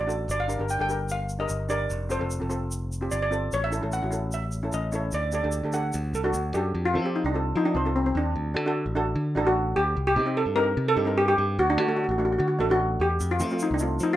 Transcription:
Already playing: A1
0.00 D5
0.07 D4 F#4 A4, shaker
0.28 G1 D5, shaker
0.40 F5
0.48 D4 G4 A#4, shaker
0.59 G1 D4 G4 A#4
0.69 G5, shaker
0.79 G1 D4 G4 A4 G5
0.89 D4 G4 A#4, shaker
1.09 F5, shaker
1.29 shaker
1.39 D4 G4 A#4 D#5
1.49 G1, shaker
1.69 D4 G4 A#4 D5, shaker
1.90 F1, shaker
2.09 C4 F4 A4 C5, shaker
2.19 F1 C4 F4 A4
2.30 shaker
2.40 F1 C4 F4 A4
2.49 C4 F4 A4, shaker
2.71 shaker
2.92 shaker
3.01 C4 F4 G4
3.11 G1 D5, shaker
3.22 D5
3.31 C4 F4 A4, shaker
3.52 A1 C#5, shaker
3.64 E5
3.70 C#4 E4 A4, shaker
3.81 A1 C#4 E4 A4
3.92 F#5, shaker
4.02 A1 C#4 E4 F#4
4.11 C#4 E4 A4, shaker
4.32 E5, shaker
4.52 shaker
4.63 C#4 E4 A4
4.72 A1 D#5, shaker
4.92 C#4 E4 A4 C#5, shaker
5.12 D2 D5, shaker
5.32 D4 G4 A4 D5, shaker
5.43 D2 D4 G4 A4
5.52 shaker
5.63 D2 D4 G4 A4
5.73 D4 G4 A4 F#5, shaker
5.93 D2, shaker
6.13 C2 A4, shaker
6.23 D4 F#4 A4
6.34 D2, shaker
6.54 F#2 D4 F#4 G4 A4, shaker
6.75 F2
6.85 F4
6.94 F3 C4 F4 A4
7.04 C4 F4 G4
7.16 D#4
7.24 C2 D4
7.34 C4 F4 A4
7.56 F3 D#4
7.65 D4
7.74 C2 C4 F4 C5
7.85 C4 F4 A4
7.96 C4
8.06 C4
8.15 D#2 D4
8.36 D2
8.54 D3 D4 F#4 A4
8.66 D4 F#4 A4
8.86 A1
8.95 D4 F#4 A4
9.15 D3
9.35 A1 D4 F#4 A4
9.45 D4 F#4 A4
9.76 D2 G4
9.97 C2
10.07 G4
10.16 C3 C4 D#4 G4
10.26 C4 D#4 G4
10.37 A4
10.46 G2
10.56 C4 D#4 G4 A#4
10.77 C3
10.88 A4
10.95 G2 C4 D#4 G4
11.05 C4 D#4 A#4
11.18 G4
11.28 G4
11.38 G2
11.59 D2 F#4
11.70 D4
11.77 D3 A3 D4 F#4
11.87 A3 D4 F#4 A4
11.96 F#4
12.04 F#4
12.09 A1 F#4
12.18 A3 D4 F#4
12.25 F#4
12.32 F#4
12.39 D3 F#4
12.48 F#4
12.59 A1 A3 D4 F#4 A4
12.70 A3 D4 F#4
13.00 E2 G4
13.20 F2, shaker
13.31 F4
13.40 F3 A3 C4 F4, shaker
13.50 A3 C4 F4, shaker
13.59 D#4, shaker
13.71 C2 D4
13.79 A3 C4 F4, shaker
13.99 F3 D#4, shaker
14.13 F4

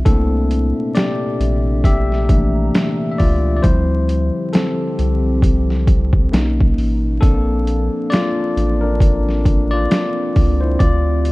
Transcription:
0.05 C2 A#2 C3 A3 A#3 C4 D4 E4 A4 E5, kick, closed hi-hat
0.51 closed hi-hat
0.94 G4 D5, snare, closed hi-hat
1.40 A#1, closed hi-hat
1.84 G4 E5 A#5, kick, closed hi-hat
2.12 snare
2.29 E3 A3 A#3 D4, kick, closed hi-hat
2.75 snare, closed hi-hat
3.12 E5
3.18 C#2 F4 D5, kick, open hi-hat
3.57 D5
3.63 D2 D3 F3 G3 C4 E4 G4 C5, kick, closed hi-hat
4.09 closed hi-hat
4.53 C4 A4, snare, closed hi-hat
4.99 C2, closed hi-hat
5.42 kick, closed hi-hat
5.70 snare
5.87 kick, closed hi-hat
6.13 kick
6.32 B1 B2 A#3 C#4 D#4, snare, closed hi-hat
6.60 kick
6.78 A1, open hi-hat
7.21 A#1 F3 A#3 C4 D4 A4, kick, closed hi-hat
7.67 closed hi-hat
8.10 F4 D5, snare, closed hi-hat
8.57 A1, closed hi-hat
8.81 D4 A#4
9.00 C4, kick, closed hi-hat
9.29 snare
9.45 kick, closed hi-hat
9.71 F4 D5
9.91 snare, closed hi-hat
10.36 C#2, kick, open hi-hat
10.61 E4 C5
10.79 D2 D3 F3 F4 G4 D5 E5, kick, closed hi-hat
11.25 closed hi-hat

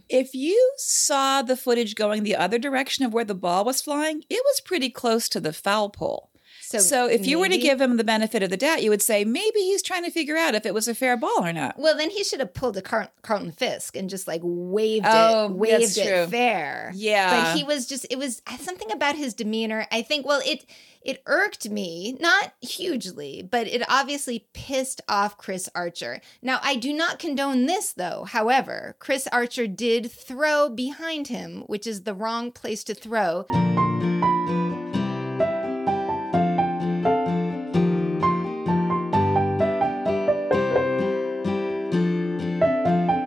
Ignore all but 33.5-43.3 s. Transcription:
Already playing: A#5
33.53 A#2 D3 F3 A#3 D4 A#4
33.77 C6
34.00 F3 A#3 D4 A#4
34.22 B5
34.46 F3 B3 D4 B4
34.70 F3 B3 D4 B4
34.93 C3 G3 C4 E4 G4
35.39 G3 C4 E4 G4 E5
35.63 C4 E4 G4
35.87 G3 C4 E4 G4 G5
36.09 A5
36.33 F3 C4 D4 A4 F5
36.58 G5
36.80 F3 C4 D4 A4
37.03 C4 D4 A4 F5
37.26 F3 C4 D4 A4
37.50 C4 D4 A4
37.73 D#3 F3 A#3 D#4 G4
38.20 F3 A#3 D#4 G4 C6
38.44 A#3 D#4 G4
38.66 F3 A#3 D#4 G4 A5
38.90 C6
39.13 G2 D3 G3 B3 D4 G4 A5
39.36 G5
39.59 G3 B3 D4 G4 E5
39.81 B3 D4 G4 G5
39.85 G3
40.05 G3 B3 D4 G4 E5
40.28 D5
40.51 C3 G3 C4 E4 G4 C5
40.71 B4
40.76 C5
40.99 G3 C4 E4 G4
41.44 G3 C4 E4 G4
41.92 F3 C4 D4 A4
42.39 F3 C4 D4 A4
42.61 D4 A4 E5
42.66 C4
42.85 F3 C4 D4 A4 F5
43.09 D4 A4 G5
43.13 C4

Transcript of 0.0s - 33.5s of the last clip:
If you saw the footage going the other direction of where the ball was flying, it was pretty close to the foul pole. So, So, if you were to give him the benefit of the doubt, you would say maybe he's trying to figure out if it was a fair ball or not. well, then he should have pulled a Car- Carlton Fisk and just like waved Oh, it, waved it fair. Yeah. but he was just it was something about his demeanor. I think. Well, it it irked me not hugely, but it obviously pissed off Chris Archer. Now, I do not condone this though. However, Chris Archer did throw behind him, which is the wrong place to throw.